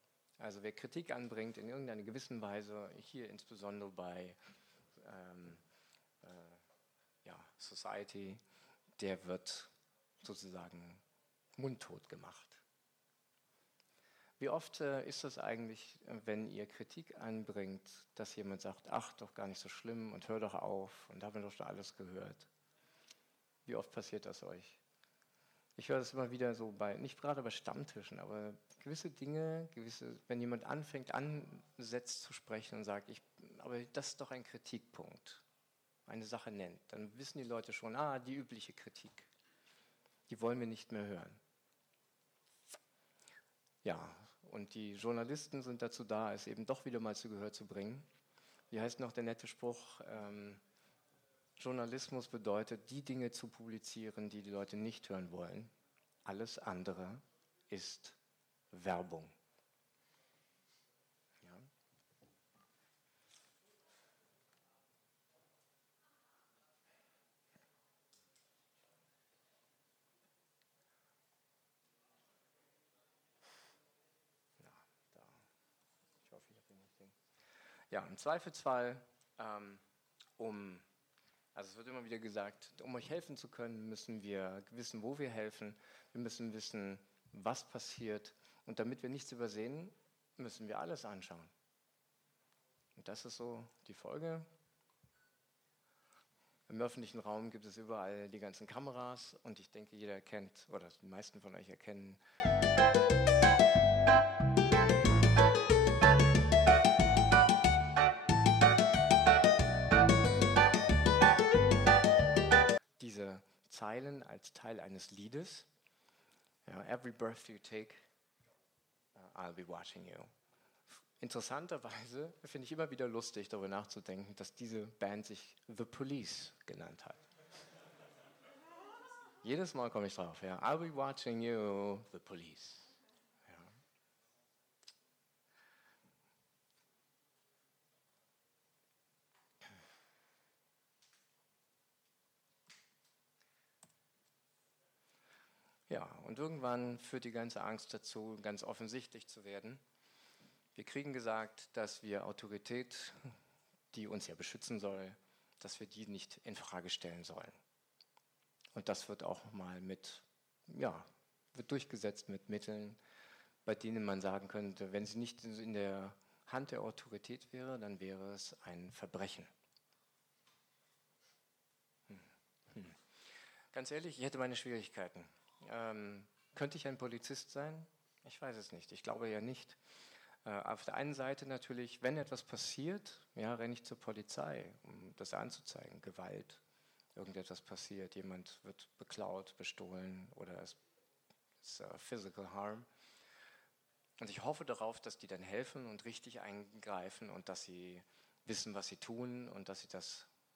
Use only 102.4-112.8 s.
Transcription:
<<
  \new Staff \with { instrumentName = "Steel-string acoustic guitar" } { \time 4/4 \key d \major \tempo 4 = 185 e''8 d''8 c''8 b'8 c''8 d''8 fis''8 e''8~ | e''2 r8 g'8 a'8 c''8 | cis''8 d''8 b'8 gis'8 a'8 cis''8 b'8 cis''8 | d''8 e''8 fis''8 g''8 fis''8 g''8 b''8 g''8 |
fis''8 r4. a''8 g''8 fis''8 e''8 | fis''8 g''8 e''8 ees''8 d''4. cis''8 | b'8 cis''8 d''8 ees''8 d''8 b'8 cis''8 a'8 | b'8 cis''8 d''8 ees''8 d''8 g'8 b'8 d''8 | }
  \new Staff \with { instrumentName = "Mandolin" } { \time 4/4 \key d \major r4 <c' e' c'' g''>8 r4. <c' e' c'' g''>8 r8 | r4 <c' e' c'' g''>8 r4. <c' e' c'' g''>8 r8 | r4 <a e' cis'' a''>8 r4. <a e' cis'' a''>8 r8 | r4 <a fis' d'' fis''>8 r4. <a fis' d'' fis''>8 r8 |
r4 <a fis' d'' fis''>8 r4. <a fis' d'' fis''>8 r8 | r4 <a fis' d'' fis''>8 r4. <a fis' d'' fis''>8 r8 | r4 <b g' d'' a''>8 r4. <b g' d'' a''>8 r8 | r4 <b g' d'' a''>8 r4. <b g' d'' a''>8 r8 | }
  \new Staff \with { instrumentName = "Upright bass" } { \clef bass \time 4/4 \key d \major g,,2 c,2 | g,,2 c,4 b,,4 | a,,2 b,,4 cis,4 | d,2 a,,2 |
d,2 a,,2 | d,2 b,,4 a,,4 | g,,2 d,2 | g,,2 d,2 | }
>>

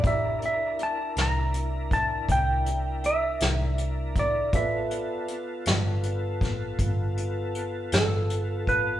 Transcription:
<<
  \new Staff \with { instrumentName = "Electric slide guitar" } { \time 12/8 \key c \major \tempo 4. = 53 e''8 e''8 a''8 bes''4 a''8 g''4 e''4. d''8 | e''4 r2. r8 a'4 b'8 | }
  \new Staff \with { instrumentName = "Upright piano" } { \time 12/8 \key c \major <e' g' bes' d''>1. | <f' a' b' d''>1. | }
  \new Staff \with { instrumentName = "Tonewheel organ" } { \time 12/8 \key c \major <d' e' bes'>1. | <b f' a'>1. | }
  \new Staff \with { instrumentName = "Fingered electric bass" } { \clef bass \time 12/8 \key c \major c,4. c,4. c,4. c,4. | g,,4. g,,4. g,,4. g,,4. | }
  \new DrumStaff \with { instrumentName = "Drums" } \drummode { \time 12/8 <hh bd>8 hh8 hh8 <hh sn>8 hh8 <hh bd>8 <hh bd>8 hh8 hh8 <hh sn>8 hh8 <hh bd>8 | <hh bd>8 hh8 hh8 <hh sn>8 hh8 <hh bd sn>8 <hh bd>8 hh8 hh8 <hh sn>8 hh8 <hh bd>8 | }
>>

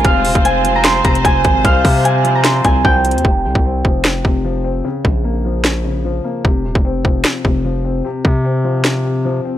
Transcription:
<<
  \new Staff \with { instrumentName = "Harp" } { \time 4/4 \key f \minor \tempo 4 = 150 f''4 aes''8. bes''16 c'''8 bes''8 aes''8 r8 | f''4 aes''8. bes''16 c'''8 aes''8 g''8 r8 | r1 | r1 |
r1 | r1 | }
  \new Staff \with { instrumentName = "String section" } { \time 4/4 \key f \minor << { <f' c''>1~ | <f' c''>1 | r1 | r1 |
r1 | r1 | } \\ { <aes c'>1 | <g c'>1 | r1 | r1 |
r1 | r1 | } >> }
  \new Staff \with { instrumentName = "Grand piano" } { \clef bass \time 4/4 \key f \minor c8 c8 c'8 f4 c8 f8 c'8 | c8 c8 c'8 f4 c8 f8 c'8 | c8 c8 c'8 f4 c8 f8 c'8 | des8 des8 bes8 f4 des8 f8 bes8 |
c8 c8 c'8 f4 c8 f8 c'8 | c8 c8 c'8 f4 c8 f8 c'8 | }
  \new Staff \with { instrumentName = "808-style bass" } { \clef bass \time 4/4 \key f \minor f,,8 ees,,16 f,,4.~ f,,16 f,,8 f,,8 aes,,8 | c,8 c2 c,8 c,8. ees,16 | f,,8 c,16 c,8. f,,4 f,,4. | r8 bes,,2. r8 |
f,,8 ees,,16 f,,8. f,,8 r8 f,,4. | r8 c2. r8 | }
  \new DrumStaff \with { instrumentName = "Drums" } \drummode { \time 4/4 <hh bd>8 <hh hho>16 <hh bd>16 hh8 hh8 <hh sn>8 <hh bd>16 hh16 <hh bd>8 <hh bd>8 | <hh bd>8 <hho bd>8 hh8 hh8 <hh sn>8 <hh bd>8 \tuplet 3/2 { bd16 r16 r16 hh16 hh16 hh16 } | bd8. bd16 r8 bd8 sn8 bd8 r4 | r8 bd8 r4 sn4 r4 |
bd8. bd16 r8 bd8 sn8 bd8 r4 | r8 bd8 r4 sn4 r4 | }
>>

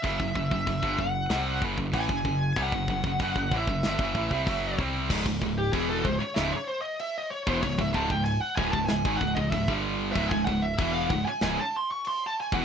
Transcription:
<<
  \new Staff \with { instrumentName = "Lead electric guitar" } { \time 4/4 \key cis \minor \tempo 4 = 95 e''4. fis''4 r8 gis''4 | fis''4. e''2 r8 | r8. g'16 gis'16 a'16 bis'16 cis''16 e''16 cis''16 bis'16 dis''16 e''16 dis''16 cis''16 bis'16 | cis''16 e''16 a''16 g''16 gis''16 fis''16 gis''16 a''16 gis''8 fis''16 dis''16 e''8 r8 |
e''16 gis''16 fis''16 e''16 e''16 eis''16 fis''16 gis''16 gis''16 a''16 bis''16 cis'''16 bis''16 a''16 gis''16 fis''16 | }
  \new Staff \with { instrumentName = "Distorted electric guitar" } { \clef bass \time 4/4 \key cis \minor <fis, cis>16 <fis, cis>16 <fis, cis>16 <fis, cis>16 <fis, cis>16 <g, d>16 <fis, cis>8 <bis, g bis>8 <fis, cis>16 <fis, cis>16 <a, e>16 <fis, cis>16 <fis, cis>8 | <bis, g>16 <fis, cis>16 <fis, cis>16 <fis, cis>16 <fis, cis>16 <fis, cis>16 <a, e>16 <fis, cis>16 <g, d>16 <fis, cis>16 <a, e>16 <bis, g>16 <fis, cis fis>8 <bis, g bis>8 | <cis, gis,>16 <cis, gis,>16 <cis, gis,>8 <e, b, e>8 <cis, gis,>16 r16 <cis, gis,>16 r4. <e, b,>16 | <cis, gis,>16 <cis, gis,>16 <cis, gis,>16 <cis, gis,>8 r16 <d, a,>16 <cis, gis,>16 <cis, gis,>16 <gis, dis>16 <cis, gis,>16 <cis, gis,>16 <cis, gis,>16 <g, d g>8. |
<cis, gis,>16 <cis, gis,>16 <cis, gis,>8 <e, b, e>8 <cis, gis,>16 r16 <cis, gis,>16 r4. <e, b,>16 | }
  \new Staff \with { instrumentName = "Distorted electric guitar" } { \clef bass \time 4/4 \key cis \minor <fis, cis>16 <fis, cis>16 <fis, cis>16 <fis, cis>16 <fis, cis>16 <g, d>16 <fis, cis>8 <bis, g bis>8 <fis, cis>16 <fis, cis>16 <a, e>16 <fis, cis>16 <fis, cis>8 | <bis, g>16 <fis, cis>16 <fis, cis>16 <fis, cis>16 <fis, cis>16 <fis, cis>16 <a, e>16 <fis, cis>16 <g, d>16 <fis, cis>16 <a, e>16 <bis, g>16 <fis, cis fis>8 <bis, g bis>8 | <cis, gis,>16 <cis, gis,>16 <cis, gis,>8 <e, b, e>8 <cis, gis,>16 r16 <cis, gis,>16 r4. <e, b,>16 | <cis, gis,>16 <cis, gis,>16 <cis, gis,>16 <cis, gis,>8 r16 <d, a,>16 <cis, gis,>16 <cis, gis,>16 <gis, dis>16 <cis, gis,>16 <cis, gis,>16 <cis, gis,>16 <g, d g>8. |
<cis, gis,>16 <cis, gis,>16 <cis, gis,>8 <e, b, e>8 <cis, gis,>16 r16 <cis, gis,>16 r4. <e, b,>16 | }
  \new Staff \with { instrumentName = "Overdriven electric guitar" } { \clef bass \time 4/4 \key cis \minor r1 | r1 | <cis, gis,>16 <cis, gis,>16 <cis, gis,>8 <e, b, e>8 <cis, gis,>16 r16 <cis, gis,>16 r4. <e, b,>16 | <cis, gis,>16 <cis, gis,>16 <cis, gis,>16 <cis, gis,>8 r16 <d, a,>16 <cis, gis,>16 <cis, gis,>16 <gis, dis>16 <cis, gis,>16 <cis, gis,>16 <cis, gis,>16 <g, d g>8. |
<cis, gis,>16 <cis, gis,>16 <cis, gis,>8 <e, b, e>8 <cis, gis,>16 r16 <cis, gis,>16 r4. <e, b,>16 | }
  \new Staff \with { instrumentName = "Picked electric bass" } { \clef bass \time 4/4 \key cis \minor fis,,16 fis,,16 fis,,16 fis,,16 fis,,16 g,,16 fis,,8 bis,,8 fis,,16 fis,,16 a,,16 fis,,16 fis,,8 | bis,,16 fis,,16 fis,,16 fis,,16 fis,,16 fis,,16 a,,16 fis,,16 g,,16 fis,,16 a,,16 bis,,16 fis,,8 bis,,8 | cis,,16 cis,,16 cis,,8 e,,8 cis,,16 r16 cis,,16 r4. e,,16 | cis,,16 cis,,16 cis,,16 cis,,8 r16 d,,16 cis,,16 cis,,16 gis,,16 cis,,16 cis,,16 cis,,16 g,,8. |
cis,,16 cis,,16 cis,,8 e,,8 cis,,16 r16 cis,,16 r4. e,,16 | }
  \new DrumStaff \with { instrumentName = "Drums" } \drummode { \time 4/4 <hho bd>16 bd16 bd16 bd16 <hho bd>16 bd16 bd8 <hho sn>8 bd16 bd16 <hho bd>16 bd16 bd8 | <hho bd>16 bd16 bd16 bd16 <hho bd>16 bd16 bd16 bd16 <hho sn>16 bd16 bd16 bd16 <hho bd>8 bd8 | <cymc bd>16 bd16 bd8 <cymc bd>8 bd8 <cymc sn>4 cymc8. bd16 | <cymc bd>16 bd16 bd16 bd16 cymc8 bd16 bd16 <cymc sn>16 bd16 bd16 bd16 <cymc bd>16 bd8. |
<cymc bd>16 bd16 bd8 <cymc bd>8 bd8 <cymc sn>4 cymc8. bd16 | }
>>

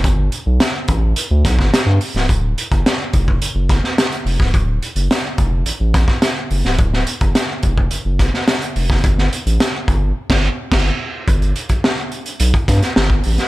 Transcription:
<<
  \new Staff \with { instrumentName = "Sub bass" } { \clef bass \time 4/4 \key g \major \tempo 4 = 107 g,,8 r16 b,,16 r8 a,,8 r16 d,16 b,,16 g,,16 r16 g,16 r16 cis,,16 | d,,8 r16 fis,,16 r8 f,,8 fis,,16 fis,,8 r8. f,,16 cis,,16 | d,,8 r16 fis,,16 r8 f,,8 a,,16 a,,8 r8. fis,,16 cis,,16 | d,,8 r16 fis,,16 r8 f,,8 fis,,16 fis,,8 r8. f,,16 fis,,16 |
g,,8 r16 a,,16 r8 g,,8 r16 g,,8 r16 g,,8 r8 | g,,8 r16 b,,16 r4 b,,16 r16 g,16 r16 g,,8 a,,16 r16 | }
  \new DrumStaff \with { instrumentName = "Drums" } \drummode { \time 4/4 <hh bd>8 hh8 <hh sn>8 <hh bd>8 hh8 <hh bd sn>16 <bd sn>16 <hh sn>8 hho16 sn16 | <hh bd>8 hh16 <hh bd>16 <hh sn>8 <hh bd>16 bd16 hh8 <hh bd sn>16 sn16 <hh sn>16 hh16 hho16 <bd sn>16 | <hh bd>8 hh16 hh16 <hh sn>8 <hh bd>8 hh8 <hh bd sn>16 <bd sn>16 <hh sn>8 hho16 sn16 | <hh bd>16 sn16 hh16 <hh bd>16 <hh sn>8 <hh bd>16 bd16 hh8 <hh bd sn>16 sn16 <hh sn>16 hh16 hho16 <bd sn>16 |
<hh bd>16 sn16 hh16 hh16 <hh sn>8 <hh bd>8 r16 <cymc bd sn>8. <cymc bd sn>4 | <hh bd>16 hh16 hh16 <hh bd>16 sn8 hh16 hh16 hh16 <hh bd>16 <hh bd sn>16 <hh sn>16 sn16 bd16 hho16 <hh sn>16 | }
>>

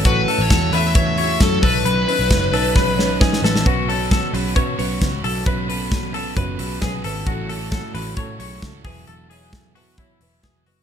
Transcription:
<<
  \new Staff \with { instrumentName = "Lead electric guitar" } { \time 4/4 \key b \mixolydian \tempo 4 = 133 b'8. cis''8. e''4. a'8 b'8~ | b'2. r4 | r1 | r1 |
r1 | r1 | }
  \new Staff \with { instrumentName = "Clean electric guitar" } { \time 4/4 \key b \mixolydian fis'8 a'8 a'8 b'8 cis''8 cis''4 a'8 | b'8 b'4 a'8 b'4 gis'8 a'8 | fis'8 a'8 a'8 b'8 cis''8 cis''4 a'8 | b'8 b'4 a'8 b'4 gis'8 a'8 |
fis'8 a'8 a'8 b'8 cis''8 cis''4 gis'8 | a'8 gis'4 fis'8 e'4 gis'8 fis'8 | }
  \new Staff \with { instrumentName = "Upright piano" } { \time 4/4 \key b \mixolydian << { r1 | r1 | r1 | r1 |
r1 | r4. a''16 b''16 gis''8 fis''8 fis''8 dis''8 | } \\ { <cis' fis' a'>8 <cis' fis' a'>8 <cis' fis' a'>8 <cis' fis' a'>8 <cis' fis' b'>8 <cis' fis' gis'>8 <cis' fis' a'>8 <cis' dis' b'>8~ | <cis' dis' b'>8 <cis' dis' b'>8 <cis' dis' cis''>8 <cis' dis' b'>8 <cis' dis' gis'>8 <cis' dis' cis''>8 <cis' dis' b'>8 <cis' dis' b'>8 | <cis' fis' b'>8 <cis' fis' cis''>8 <cis' fis' cis''>8 <cis' fis' gis'>8 <cis' fis' b'>8 <cis' fis' b'>8 <cis' fis' b'>8 <cis' fis' a'>8 | <cis' fis' b'>8 <cis' fis' a'>8 <cis' fis' a'>8 <cis' fis' a'>8 <cis' fis' b'>8 <cis' fis' gis'>8 <cis' fis' b'>8 <cis' fis' b'>8 |
<cis' fis' a'>8 <cis' fis' a'>8 <cis' fis' a'>8 <cis' fis' a'>8 <cis' fis' a'>8 <cis' fis' gis'>8 <cis' fis' a'>8 <e' fis' b'>8~ | <e' fis' b'>8 <e' fis' cis''>8 <e' fis' a'>8 <e' fis' b'>8 <e' fis' cis''>8 <e' fis' b'>8 <e' fis' b'>8 <e' fis' b'>8 | } >> }
  \new Staff \with { instrumentName = "Overdriven electric guitar" } { \time 4/4 \key b \mixolydian <a e' fis' cis''>8. <e' fis' cis''>8. <a e' fis' cis''>4 <a e' fis' cis''>4 <fis cis' dis' b'>8 | <b, dis fis cis' dis' b'>8. <fis cis' dis' b'>8. <fis cis' dis' b'>4 <fis cis' dis' b'>4 <fis cis' dis' b'>8 | <b cis' fis' b'>8 <b cis' fis' b'>4 <b cis' fis' b'>4 <b cis' fis' b'>8. <cis' fis' b'>8. | <b cis' fis' b'>8 <b cis' fis' b'>4 <b cis' fis' b'>4 <b cis' fis' b'>8. <cis' fis' b'>8. |
<a e' fis' cis''>8 <a e' fis' cis''>4 <a e' fis' cis''>4 <a e' fis' cis''>8. <e' fis' cis''>16 <e fis b fis' b'>8~ | <e fis b fis' b'>8 <fis b fis' b'>4 <fis b fis' b'>4 <e fis b fis' b'>8. <b fis' b'>8. | }
  \new Staff \with { instrumentName = "Picked electric bass" } { \clef bass \time 4/4 \key b \mixolydian a,,8 r16 a,,16 e,8 e,4. fis,8 b,,8 | b,,8 r16 b,,16 fis,,8 b,,2 a,,8 | b,,4~ b,,16 r16 b,,8 b,8 b,,8 cis,8 b,,8 | b,,2 fis,,8 b,,8 b,,8 gis,,8 |
a,,4~ a,,16 r16 a,,8 a,8 b,,8 cis,8 e,,8 | e,,2 b,,8 e,,8 e,,8 fis,,8 | }
  \new DrumStaff \with { instrumentName = "Drums" } \drummode { \time 4/4 <hhp bd cymr>8 hho8 <hhp bd cymr sn>8 hho8 <hhp bd cymr>8 hho8 <hhp bd cymr sn>8 <hho bd>8 | <hhp cymr>8 hho8 <hhp bd cymr sn>8 hho8 <bd sn>8 sn8 <bd sn>16 sn16 sn16 sn16 | <hh bd>8 hho8 <hh bd sn>8 hho8 <hh bd>8 hho8 <hh bd sn>8 hho8 | <hh bd>8 hho8 <hh bd sn>8 hho8 <hh bd>8 hho8 <hh bd sn>8 hho8 |
<hh bd>8 hho8 <hh bd sn>8 hho8 <hh bd>8 hho8 <hh bd sn>8 <hho bd>8 | hh8 hho8 <hh bd sn>8 hho8 <hh bd>8 hho8 <hh bd sn>8 hho8 | }
>>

